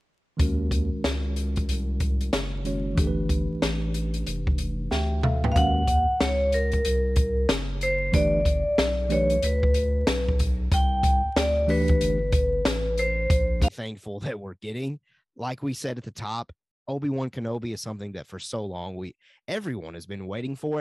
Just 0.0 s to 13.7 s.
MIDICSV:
0, 0, Header, 1, 5, 480
1, 0, Start_track
1, 0, Tempo, 645161
1, 294, Time_signature, 4, 2, 24, 8
1, 10181, End_track
2, 0, Start_track
2, 0, Title_t, "Vibraphone"
2, 0, Program_c, 0, 11
2, 4104, Note_on_c, 0, 77, 72
2, 4137, Note_off_c, 0, 77, 0
2, 4146, Note_on_c, 0, 78, 108
2, 4629, Note_on_c, 0, 73, 79
2, 4634, Note_off_c, 0, 78, 0
2, 4867, Note_on_c, 0, 70, 76
2, 4868, Note_off_c, 0, 73, 0
2, 5551, Note_off_c, 0, 70, 0
2, 5824, Note_on_c, 0, 72, 95
2, 6042, Note_off_c, 0, 72, 0
2, 6062, Note_on_c, 0, 74, 98
2, 6786, Note_on_c, 0, 73, 86
2, 6799, Note_off_c, 0, 74, 0
2, 7025, Note_on_c, 0, 71, 76
2, 7027, Note_off_c, 0, 73, 0
2, 7709, Note_off_c, 0, 71, 0
2, 7989, Note_on_c, 0, 79, 104
2, 8473, Note_on_c, 0, 74, 85
2, 8476, Note_off_c, 0, 79, 0
2, 8687, Note_off_c, 0, 74, 0
2, 8706, Note_on_c, 0, 71, 87
2, 9666, Note_on_c, 0, 72, 89
2, 9688, Note_off_c, 0, 71, 0
2, 10110, Note_off_c, 0, 72, 0
2, 10144, Note_on_c, 0, 77, 93
2, 10181, Note_off_c, 0, 77, 0
2, 10181, End_track
3, 0, Start_track
3, 0, Title_t, "Tine electric piano"
3, 0, Program_c, 1, 4
3, 275, Note_on_c, 1, 51, 59
3, 285, Note_on_c, 1, 56, 57
3, 295, Note_on_c, 1, 61, 53
3, 306, Note_on_c, 1, 66, 53
3, 315, Note_on_c, 1, 70, 60
3, 1934, Note_off_c, 1, 51, 0
3, 1940, Note_off_c, 1, 56, 0
3, 1945, Note_off_c, 1, 61, 0
3, 1950, Note_off_c, 1, 66, 0
3, 1955, Note_off_c, 1, 70, 0
3, 1965, Note_on_c, 1, 51, 44
3, 1970, Note_on_c, 1, 56, 43
3, 1974, Note_on_c, 1, 61, 45
3, 1980, Note_on_c, 1, 66, 44
3, 1984, Note_on_c, 1, 73, 53
3, 2196, Note_on_c, 1, 52, 62
3, 2206, Note_on_c, 1, 57, 54
3, 2209, Note_off_c, 1, 51, 0
3, 2212, Note_off_c, 1, 56, 0
3, 2214, Note_off_c, 1, 61, 0
3, 2217, Note_off_c, 1, 66, 0
3, 2217, Note_on_c, 1, 62, 56
3, 2219, Note_off_c, 1, 73, 0
3, 2226, Note_on_c, 1, 67, 59
3, 2237, Note_on_c, 1, 69, 53
3, 2286, Note_on_c, 1, 71, 68
3, 2287, Note_off_c, 1, 69, 0
3, 3631, Note_off_c, 1, 67, 0
3, 3653, Note_on_c, 1, 76, 55
3, 3654, Note_on_c, 1, 79, 69
3, 3659, Note_on_c, 1, 67, 50
3, 3662, Note_off_c, 1, 71, 0
3, 3877, Note_off_c, 1, 79, 0
3, 3881, Note_off_c, 1, 76, 0
3, 3884, Note_off_c, 1, 67, 0
3, 3898, Note_on_c, 1, 76, 59
3, 3898, Note_on_c, 1, 77, 66
3, 3903, Note_on_c, 1, 69, 53
3, 4042, Note_off_c, 1, 77, 0
3, 4045, Note_off_c, 1, 69, 0
3, 4051, Note_on_c, 1, 79, 60
3, 4055, Note_on_c, 1, 71, 54
3, 4095, Note_off_c, 1, 52, 0
3, 4100, Note_off_c, 1, 57, 0
3, 4106, Note_off_c, 1, 62, 0
3, 4119, Note_off_c, 1, 76, 0
3, 4123, Note_on_c, 1, 51, 70
3, 4129, Note_on_c, 1, 56, 63
3, 4134, Note_on_c, 1, 61, 60
3, 4139, Note_on_c, 1, 66, 64
3, 4145, Note_on_c, 1, 70, 71
3, 4277, Note_off_c, 1, 79, 0
3, 4279, Note_off_c, 1, 71, 0
3, 4317, Note_off_c, 1, 51, 0
3, 4320, Note_off_c, 1, 56, 0
3, 4322, Note_off_c, 1, 61, 0
3, 4325, Note_off_c, 1, 66, 0
3, 4328, Note_off_c, 1, 70, 0
3, 6042, Note_on_c, 1, 52, 68
3, 6047, Note_on_c, 1, 57, 57
3, 6053, Note_on_c, 1, 62, 61
3, 6059, Note_on_c, 1, 67, 58
3, 6063, Note_on_c, 1, 71, 75
3, 6236, Note_off_c, 1, 52, 0
3, 6239, Note_off_c, 1, 57, 0
3, 6242, Note_off_c, 1, 62, 0
3, 6244, Note_off_c, 1, 67, 0
3, 6247, Note_off_c, 1, 71, 0
3, 6763, Note_on_c, 1, 52, 59
3, 6768, Note_on_c, 1, 57, 56
3, 6773, Note_on_c, 1, 62, 53
3, 6777, Note_on_c, 1, 67, 57
3, 6783, Note_on_c, 1, 71, 67
3, 6956, Note_off_c, 1, 52, 0
3, 6959, Note_off_c, 1, 57, 0
3, 6962, Note_off_c, 1, 62, 0
3, 6964, Note_off_c, 1, 67, 0
3, 6967, Note_off_c, 1, 71, 0
3, 8683, Note_on_c, 1, 52, 69
3, 8689, Note_on_c, 1, 57, 60
3, 8695, Note_on_c, 1, 62, 62
3, 8700, Note_on_c, 1, 67, 68
3, 8704, Note_on_c, 1, 71, 80
3, 9052, Note_off_c, 1, 52, 0
3, 9054, Note_off_c, 1, 57, 0
3, 9057, Note_off_c, 1, 62, 0
3, 9060, Note_off_c, 1, 67, 0
3, 9062, Note_off_c, 1, 71, 0
3, 10123, Note_on_c, 1, 53, 57
3, 10129, Note_on_c, 1, 58, 55
3, 10131, Note_on_c, 1, 63, 57
3, 10138, Note_on_c, 1, 68, 51
3, 10143, Note_on_c, 1, 72, 67
3, 10181, Note_off_c, 1, 53, 0
3, 10181, Note_off_c, 1, 58, 0
3, 10181, Note_off_c, 1, 63, 0
3, 10181, Note_off_c, 1, 68, 0
3, 10181, Note_off_c, 1, 72, 0
3, 10181, End_track
4, 0, Start_track
4, 0, Title_t, "Analog synth bass"
4, 0, Program_c, 2, 38
4, 294, Note_on_c, 2, 39, 95
4, 668, Note_off_c, 2, 39, 0
4, 690, Note_on_c, 2, 37, 45
4, 724, Note_off_c, 2, 37, 0
4, 777, Note_on_c, 2, 37, 85
4, 1231, Note_off_c, 2, 37, 0
4, 1255, Note_on_c, 2, 36, 89
4, 1710, Note_off_c, 2, 36, 0
4, 1736, Note_on_c, 2, 30, 85
4, 2191, Note_off_c, 2, 30, 0
4, 2214, Note_on_c, 2, 31, 98
4, 2588, Note_off_c, 2, 31, 0
4, 2612, Note_on_c, 2, 33, 47
4, 2645, Note_off_c, 2, 33, 0
4, 2699, Note_on_c, 2, 33, 90
4, 3153, Note_off_c, 2, 33, 0
4, 3177, Note_on_c, 2, 29, 88
4, 3631, Note_off_c, 2, 29, 0
4, 3657, Note_on_c, 2, 38, 89
4, 4112, Note_off_c, 2, 38, 0
4, 4136, Note_on_c, 2, 39, 109
4, 4509, Note_off_c, 2, 39, 0
4, 4531, Note_on_c, 2, 37, 47
4, 4565, Note_off_c, 2, 37, 0
4, 4618, Note_on_c, 2, 37, 102
4, 5072, Note_off_c, 2, 37, 0
4, 5101, Note_on_c, 2, 36, 93
4, 5554, Note_off_c, 2, 36, 0
4, 5577, Note_on_c, 2, 30, 92
4, 6031, Note_off_c, 2, 30, 0
4, 6054, Note_on_c, 2, 31, 115
4, 6428, Note_off_c, 2, 31, 0
4, 6452, Note_on_c, 2, 35, 48
4, 6485, Note_off_c, 2, 35, 0
4, 6536, Note_on_c, 2, 35, 89
4, 6991, Note_off_c, 2, 35, 0
4, 7015, Note_on_c, 2, 38, 100
4, 7471, Note_off_c, 2, 38, 0
4, 7496, Note_on_c, 2, 35, 92
4, 7951, Note_off_c, 2, 35, 0
4, 7974, Note_on_c, 2, 36, 111
4, 8348, Note_off_c, 2, 36, 0
4, 8368, Note_on_c, 2, 38, 47
4, 8403, Note_off_c, 2, 38, 0
4, 8452, Note_on_c, 2, 38, 85
4, 8909, Note_off_c, 2, 38, 0
4, 8935, Note_on_c, 2, 31, 94
4, 9390, Note_off_c, 2, 31, 0
4, 9416, Note_on_c, 2, 33, 88
4, 9871, Note_off_c, 2, 33, 0
4, 9896, Note_on_c, 2, 34, 109
4, 10181, Note_off_c, 2, 34, 0
4, 10181, End_track
5, 0, Start_track
5, 0, Title_t, "Drums"
5, 293, Note_on_c, 9, 42, 68
5, 294, Note_on_c, 9, 36, 93
5, 368, Note_off_c, 9, 36, 0
5, 368, Note_off_c, 9, 42, 0
5, 529, Note_on_c, 9, 36, 80
5, 532, Note_on_c, 9, 42, 63
5, 603, Note_off_c, 9, 36, 0
5, 607, Note_off_c, 9, 42, 0
5, 776, Note_on_c, 9, 38, 87
5, 782, Note_on_c, 9, 42, 76
5, 850, Note_off_c, 9, 38, 0
5, 856, Note_off_c, 9, 42, 0
5, 1014, Note_on_c, 9, 42, 64
5, 1088, Note_off_c, 9, 42, 0
5, 1160, Note_on_c, 9, 42, 42
5, 1170, Note_on_c, 9, 36, 83
5, 1235, Note_off_c, 9, 42, 0
5, 1245, Note_off_c, 9, 36, 0
5, 1256, Note_on_c, 9, 42, 77
5, 1330, Note_off_c, 9, 42, 0
5, 1489, Note_on_c, 9, 42, 61
5, 1491, Note_on_c, 9, 36, 79
5, 1563, Note_off_c, 9, 42, 0
5, 1565, Note_off_c, 9, 36, 0
5, 1642, Note_on_c, 9, 42, 42
5, 1716, Note_off_c, 9, 42, 0
5, 1732, Note_on_c, 9, 38, 93
5, 1733, Note_on_c, 9, 42, 82
5, 1806, Note_off_c, 9, 38, 0
5, 1807, Note_off_c, 9, 42, 0
5, 1973, Note_on_c, 9, 42, 53
5, 2047, Note_off_c, 9, 42, 0
5, 2213, Note_on_c, 9, 42, 77
5, 2214, Note_on_c, 9, 36, 107
5, 2287, Note_off_c, 9, 42, 0
5, 2289, Note_off_c, 9, 36, 0
5, 2450, Note_on_c, 9, 36, 75
5, 2451, Note_on_c, 9, 42, 61
5, 2524, Note_off_c, 9, 36, 0
5, 2526, Note_off_c, 9, 42, 0
5, 2694, Note_on_c, 9, 38, 88
5, 2700, Note_on_c, 9, 42, 76
5, 2769, Note_off_c, 9, 38, 0
5, 2775, Note_off_c, 9, 42, 0
5, 2934, Note_on_c, 9, 42, 67
5, 3008, Note_off_c, 9, 42, 0
5, 3078, Note_on_c, 9, 42, 46
5, 3153, Note_off_c, 9, 42, 0
5, 3173, Note_on_c, 9, 42, 78
5, 3248, Note_off_c, 9, 42, 0
5, 3326, Note_on_c, 9, 36, 80
5, 3401, Note_off_c, 9, 36, 0
5, 3409, Note_on_c, 9, 42, 61
5, 3483, Note_off_c, 9, 42, 0
5, 3656, Note_on_c, 9, 38, 50
5, 3730, Note_off_c, 9, 38, 0
5, 3894, Note_on_c, 9, 45, 80
5, 3968, Note_off_c, 9, 45, 0
5, 4047, Note_on_c, 9, 43, 74
5, 4121, Note_off_c, 9, 43, 0
5, 4135, Note_on_c, 9, 36, 109
5, 4136, Note_on_c, 9, 42, 77
5, 4210, Note_off_c, 9, 36, 0
5, 4210, Note_off_c, 9, 42, 0
5, 4370, Note_on_c, 9, 36, 84
5, 4372, Note_on_c, 9, 42, 68
5, 4445, Note_off_c, 9, 36, 0
5, 4446, Note_off_c, 9, 42, 0
5, 4616, Note_on_c, 9, 38, 104
5, 4622, Note_on_c, 9, 42, 78
5, 4691, Note_off_c, 9, 38, 0
5, 4697, Note_off_c, 9, 42, 0
5, 4854, Note_on_c, 9, 42, 70
5, 4928, Note_off_c, 9, 42, 0
5, 4998, Note_on_c, 9, 42, 46
5, 5010, Note_on_c, 9, 36, 81
5, 5072, Note_off_c, 9, 42, 0
5, 5085, Note_off_c, 9, 36, 0
5, 5095, Note_on_c, 9, 42, 94
5, 5169, Note_off_c, 9, 42, 0
5, 5326, Note_on_c, 9, 42, 70
5, 5331, Note_on_c, 9, 36, 89
5, 5400, Note_off_c, 9, 42, 0
5, 5405, Note_off_c, 9, 36, 0
5, 5572, Note_on_c, 9, 38, 106
5, 5572, Note_on_c, 9, 42, 96
5, 5646, Note_off_c, 9, 38, 0
5, 5647, Note_off_c, 9, 42, 0
5, 5812, Note_on_c, 9, 42, 65
5, 5886, Note_off_c, 9, 42, 0
5, 6053, Note_on_c, 9, 42, 83
5, 6054, Note_on_c, 9, 36, 115
5, 6127, Note_off_c, 9, 42, 0
5, 6128, Note_off_c, 9, 36, 0
5, 6289, Note_on_c, 9, 36, 86
5, 6292, Note_on_c, 9, 42, 72
5, 6363, Note_off_c, 9, 36, 0
5, 6366, Note_off_c, 9, 42, 0
5, 6534, Note_on_c, 9, 38, 92
5, 6540, Note_on_c, 9, 42, 78
5, 6608, Note_off_c, 9, 38, 0
5, 6614, Note_off_c, 9, 42, 0
5, 6771, Note_on_c, 9, 42, 70
5, 6845, Note_off_c, 9, 42, 0
5, 6917, Note_on_c, 9, 42, 48
5, 6992, Note_off_c, 9, 42, 0
5, 7012, Note_on_c, 9, 42, 90
5, 7087, Note_off_c, 9, 42, 0
5, 7165, Note_on_c, 9, 36, 81
5, 7240, Note_off_c, 9, 36, 0
5, 7249, Note_on_c, 9, 42, 73
5, 7323, Note_off_c, 9, 42, 0
5, 7492, Note_on_c, 9, 38, 107
5, 7493, Note_on_c, 9, 42, 98
5, 7567, Note_off_c, 9, 38, 0
5, 7568, Note_off_c, 9, 42, 0
5, 7652, Note_on_c, 9, 36, 88
5, 7727, Note_off_c, 9, 36, 0
5, 7733, Note_on_c, 9, 42, 66
5, 7738, Note_on_c, 9, 36, 84
5, 7808, Note_off_c, 9, 42, 0
5, 7812, Note_off_c, 9, 36, 0
5, 7973, Note_on_c, 9, 36, 117
5, 7974, Note_on_c, 9, 42, 82
5, 8047, Note_off_c, 9, 36, 0
5, 8048, Note_off_c, 9, 42, 0
5, 8208, Note_on_c, 9, 36, 86
5, 8210, Note_on_c, 9, 42, 71
5, 8282, Note_off_c, 9, 36, 0
5, 8285, Note_off_c, 9, 42, 0
5, 8455, Note_on_c, 9, 38, 100
5, 8461, Note_on_c, 9, 42, 79
5, 8529, Note_off_c, 9, 38, 0
5, 8535, Note_off_c, 9, 42, 0
5, 8694, Note_on_c, 9, 46, 49
5, 8768, Note_off_c, 9, 46, 0
5, 8839, Note_on_c, 9, 42, 50
5, 8849, Note_on_c, 9, 36, 87
5, 8913, Note_off_c, 9, 42, 0
5, 8923, Note_off_c, 9, 36, 0
5, 8935, Note_on_c, 9, 42, 88
5, 9009, Note_off_c, 9, 42, 0
5, 9169, Note_on_c, 9, 42, 72
5, 9170, Note_on_c, 9, 36, 97
5, 9243, Note_off_c, 9, 42, 0
5, 9245, Note_off_c, 9, 36, 0
5, 9413, Note_on_c, 9, 38, 109
5, 9414, Note_on_c, 9, 42, 97
5, 9488, Note_off_c, 9, 38, 0
5, 9488, Note_off_c, 9, 42, 0
5, 9654, Note_on_c, 9, 42, 61
5, 9728, Note_off_c, 9, 42, 0
5, 9895, Note_on_c, 9, 36, 116
5, 9897, Note_on_c, 9, 42, 76
5, 9969, Note_off_c, 9, 36, 0
5, 9972, Note_off_c, 9, 42, 0
5, 10130, Note_on_c, 9, 36, 87
5, 10133, Note_on_c, 9, 42, 73
5, 10181, Note_off_c, 9, 36, 0
5, 10181, Note_off_c, 9, 42, 0
5, 10181, End_track
0, 0, End_of_file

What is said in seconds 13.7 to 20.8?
thankful that we're getting. Like we said at the top, Obi-Wan Kenobi is something that for so long we everyone has been waiting for.